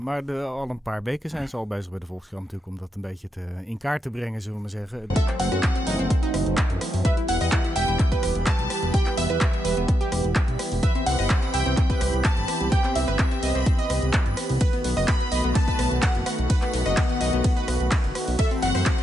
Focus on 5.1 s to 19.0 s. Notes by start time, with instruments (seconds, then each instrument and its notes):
Already playing: supersaw synth E3 F#3 A3 C4
5.16 synth pluck A4 E5, violin section E5, kick, closed hi-hat
5.28 synth pluck C4, clap, closed hi-hat
5.39 analog synth bass F#1, synth pluck C4 F#5, violin section F#5, open hi-hat
5.52 analog synth bass F#2, synth pluck F#4, cross-stick, closed hi-hat
5.63 synth pluck C4, kick, clap, closed hi-hat
5.75 synth pluck C4, closed hi-hat
5.87 analog synth bass F#1, synth pluck D#4, open hi-hat
5.99 analog synth bass F#1, synth pluck C4, closed hi-hat
6.10 synth pluck C4, kick, closed hi-hat
6.23 synth pluck D#4, closed hi-hat
6.34 analog synth bass F#1, cross-stick, open hi-hat
6.46 analog synth bass F#1, closed hi-hat
6.57 kick, clap, closed hi-hat
6.70 analog synth bass F#2, closed hi-hat
6.81 cross-stick, open hi-hat
6.94 analog synth bass F#2, open hi-hat
7.05 supersaw synth G3 B3 G4, synth pluck B4 E5, violin section E5, synth texture B5 B6, kick, closed hi-hat
7.17 synth pluck E4, closed hi-hat
7.28 analog synth bass E1, synth pluck E4 F#5, violin section F#5, open hi-hat
7.41 analog synth bass E2, synth pluck D#5, cross-stick, open hi-hat
7.52 synth pluck E4, kick, clap, closed hi-hat
7.64 synth pluck E4, closed hi-hat
7.76 analog synth bass E1, synth pluck E5 G5, violin section G5, open hi-hat
7.88 analog synth bass E1, synth pluck E4, closed hi-hat
7.99 synth pluck E4, kick, clap, closed hi-hat
8.12 synth pluck B4, kick, closed hi-hat
8.23 analog synth bass E1, cross-stick, open hi-hat
8.35 analog synth bass E1, closed hi-hat
8.46 violin section A5, synth pluck A5, kick, clap, closed hi-hat
8.59 analog synth bass B1, closed hi-hat
8.70 cross-stick, open hi-hat
8.83 analog synth bass E1, closed hi-hat
8.94 synth pluck G4 G5, violin section G5, kick, closed hi-hat
9.06 synth pluck B3, clap, closed hi-hat
9.17 analog synth bass E1, synth pluck B3 E5, violin section E5, open hi-hat
9.30 analog synth bass E2, synth pluck B4, cross-stick, closed hi-hat
9.41 synth pluck B3, kick, clap, closed hi-hat
9.53 synth pluck B3, closed hi-hat
9.65 analog synth bass E1, synth pluck B4, open hi-hat
9.77 analog synth bass E1, synth pluck B3, closed hi-hat
9.88 synth pluck B3, kick, closed hi-hat
10.01 synth pluck G4, closed hi-hat
10.12 analog synth bass E1, cross-stick, open hi-hat
10.24 analog synth bass E1, closed hi-hat
10.35 kick, clap, closed hi-hat
10.48 analog synth bass B1, closed hi-hat
10.59 cross-stick, open hi-hat
10.72 analog synth bass E1, open hi-hat
10.83 supersaw synth B3 C4 G4, synth pluck B4 E5, violin section E5, kick, closed hi-hat
10.95 synth pluck C4, closed hi-hat
11.06 analog synth bass C2, synth pluck C4 F#5, violin section F#5, open hi-hat
11.19 analog synth bass G1, synth pluck D#5, cross-stick, open hi-hat
11.30 synth pluck C4, kick, clap, closed hi-hat
11.42 synth pluck C4, closed hi-hat
11.54 analog synth bass C2, synth pluck E5 G5, violin section G5, open hi-hat
11.66 analog synth bass C2, synth pluck C4, closed hi-hat
11.77 synth pluck C4, kick, clap, closed hi-hat
11.90 synth pluck B4, kick, closed hi-hat
12.01 analog synth bass C2, cross-stick, open hi-hat
12.13 analog synth bass C2, closed hi-hat
12.24 violin section A5, synth pluck A5, kick, clap, closed hi-hat
12.37 analog synth bass G1, closed hi-hat
12.48 cross-stick, open hi-hat
12.61 analog synth bass C2, closed hi-hat
12.72 synth pluck G4 G5, violin section G5, kick, closed hi-hat
12.84 synth pluck C4, clap, closed hi-hat
12.95 analog synth bass C2, synth pluck C4 E5, violin section E5, open hi-hat
13.08 analog synth bass G1, synth pluck B4, cross-stick, closed hi-hat
13.19 synth pluck C4, kick, clap, closed hi-hat
13.31 synth pluck C4, closed hi-hat
13.43 analog synth bass C2, synth pluck D#5, open hi-hat
13.55 analog synth bass C2, synth pluck C4, closed hi-hat
13.66 synth pluck C4, kick, closed hi-hat
13.79 synth pluck D#5, closed hi-hat
13.90 analog synth bass C2, cross-stick, open hi-hat
14.02 analog synth bass C2, closed hi-hat
14.13 kick, clap, closed hi-hat
14.26 analog synth bass G1, closed hi-hat
14.37 cross-stick, open hi-hat
14.49 analog synth bass C2, open hi-hat
14.61 supersaw synth D#3 A3 F#4, synth pluck B4, kick, closed hi-hat, ride
14.73 synth pluck B3, closed hi-hat
14.84 analog synth bass B1, synth pluck B3, open hi-hat
14.97 analog synth bass F#1, synth pluck D#5, cross-stick, open hi-hat
15.08 synth pluck B3 B5, violin section B5, kick, clap, closed hi-hat, ride
15.20 synth pluck B3, closed hi-hat
15.32 analog synth bass B1, synth pluck D#5, open hi-hat
15.44 analog synth bass B1, synth pluck B3, closed hi-hat
15.55 synth pluck B3 A5, violin section A5, kick, clap, closed hi-hat, ride
15.68 synth pluck B4, kick, closed hi-hat
15.79 analog synth bass B1, cross-stick, open hi-hat
15.91 analog synth bass B1, closed hi-hat
16.02 synth pluck F#5, violin section F#5, kick, clap, closed hi-hat, ride
16.15 analog synth bass F#1, closed hi-hat
16.26 violin section F#5, synth pluck F#5, cross-stick, open hi-hat
16.39 analog synth bass B1, closed hi-hat
16.50 synth pluck B4, kick, closed hi-hat, ride
16.62 synth pluck B3, clap, closed hi-hat
16.73 analog synth bass B1, synth pluck B3, open hi-hat
16.86 analog synth bass F#1, synth pluck D#5, cross-stick, closed hi-hat
16.97 synth pluck B3, kick, clap, closed hi-hat, ride
17.09 synth pluck B3, closed hi-hat
17.21 analog synth bass B1, synth pluck D#5, open hi-hat
17.33 analog synth bass B1, synth pluck B3, closed hi-hat
17.44 synth pluck B3, kick, closed hi-hat, ride
17.57 synth pluck B4, closed hi-hat
17.68 analog synth bass B1, cross-stick, open hi-hat
17.80 analog synth bass B1, closed hi-hat
17.91 kick, clap, closed hi-hat, ride
18.04 analog synth bass F#1, closed hi-hat
18.15 cross-stick, open hi-hat
18.28 analog synth bass B1, open hi-hat
18.39 supersaw synth E3 A3 C4, synth pluck A4 E5, violin section E5, kick, closed hi-hat, ride
18.51 synth pluck C4, closed hi-hat
18.62 analog synth bass F#1, synth pluck C4 F#5, violin section F#5, open hi-hat
18.75 analog synth bass F#2, synth pluck C5, cross-stick, open hi-hat
18.86 synth pluck C4, kick, clap, closed hi-hat, ride
18.98 synth pluck C4, closed hi-hat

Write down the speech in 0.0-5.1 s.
Maar de, al een paar weken zijn ze al bezig bij de Volkskrant natuurlijk om dat een beetje te, in kaart te brengen, zullen we maar zeggen.